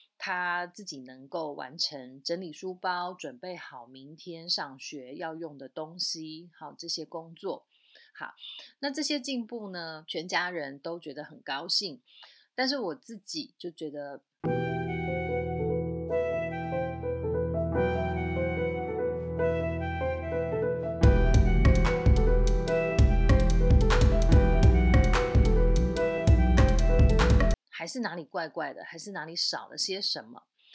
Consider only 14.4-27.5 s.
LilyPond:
<<
  \new Staff \with { instrumentName = "Flute" } { \time 4/4 \key e \minor \tempo 4 = 146 g''4 fis''2 r4 | e''4 g''4 r2 | g''4 fis''2 r4 | e''4 g''4 e''4 r4 |
g''4 fis''2 r4 | e''4 g''4 r2 | g''4 fis''2 r4 | e''4 g''4 e''4 r4 | }
  \new Staff \with { instrumentName = "Grand piano" } { \time 4/4 \key e \minor b'8 e''8 r8 c''8 b'8. a'16 b'4 | b'8 e''8 r8 c''8. b'8 a'16 b'8 e''8 | b'8 e''8 r8 c''8 b'8. a'16 b'4 | b'8 e''8 r8 c''8. b'8 a'16 b'8 e''8 |
b'8 e''8 r8 c''8 b'8. a'16 b'4 | b'8 e''8 r8 c''8. b'8 a'16 b'8 e''8 | b'8 e''8 r8 c''8 b'8. a'16 b'4 | b'8 e''8 r8 c''8. b'8 a'16 b'8 e''8 | }
  \new Staff \with { instrumentName = "Analog synth pad" } { \clef bass \time 4/4 \key e \minor <e, b, e>1~ | <e, b, e>1~ | <e, b, e>1~ | <e, b, e>1 |
<e g g'>1~ | <e g g'>1~ | <e g g'>1~ | <e g g'>1 | }
  \new Staff \with { instrumentName = "Grand piano" } { \clef bass \time 4/4 \key e \minor <b, e g'>1~ | <b, e g'>1 | <b, e fis>1~ | <b, e fis>1 |
<b, e g'>1~ | <b, e g'>1 | <b, e g'>1~ | <b, e g'>1 | }
  \new Staff \with { instrumentName = "808-style bass" } { \clef bass \time 4/4 \key e \minor r1 | r1 | r1 | r1 |
e,,8. e,,8 fis,,16 e,,8 r8 e,,4~ e,,16 r16 | r8. e,,8. e,,4 e,,8 dis,,16 e,,8. | e,,8. b,,8. e,,8 r8 e,,4 b,,16 r16 | r8. b,,8. e,,4 e,,8 b,,16 e,,8. | }
  \new DrumStaff \with { instrumentName = "Drums" } \drummode { \time 4/4 r4 r4 r4 r4 | r4 r4 r4 r4 | r4 r4 r4 r4 | r4 r4 r4 r4 |
<hh bd>8. <hh bd>16 r8 <hh bd ss>16 hh16 hc8 bd16 hh16 r8 hh8 | hh8. <hh bd>16 r8 <hh bd ss>16 hh16 hh8 bd16 hh16 hc16 <hh bd>8 hh16 | <hh bd>8. <hh bd>16 r8 <hh bd ss>16 hh16 hc8 bd16 hh16 r8 hh8 | hh8. <hh bd>16 r8 <hc hh bd ss>16 hh16 hh8 bd16 hh16 hc16 <hh bd>16 ss16 hh16 | }
>>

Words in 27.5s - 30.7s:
还是哪里怪怪的，还是哪里少了些什么。